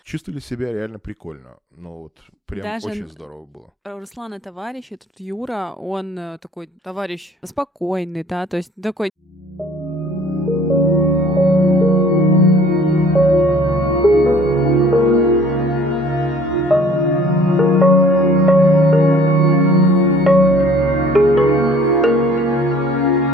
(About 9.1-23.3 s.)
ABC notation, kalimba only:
X:1
M:4/4
L:1/8
Q:1/4=135
K:Ebm
V:1 name="Kalimba"
z2 e4 B d | z2 d2 B2 z2 | z2 d4 A c | z2 B6 |
z2 e4 B d | z2 d2 B2 z2 | z2 d4 A c | z2 B6 |]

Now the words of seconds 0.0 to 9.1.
Чувствовали себя реально прикольно. Ну вот, прям Даже- очень здорово было. Руслан и товарищ, и тут Юра, он э, такой товарищ спокойный, да, то есть такой,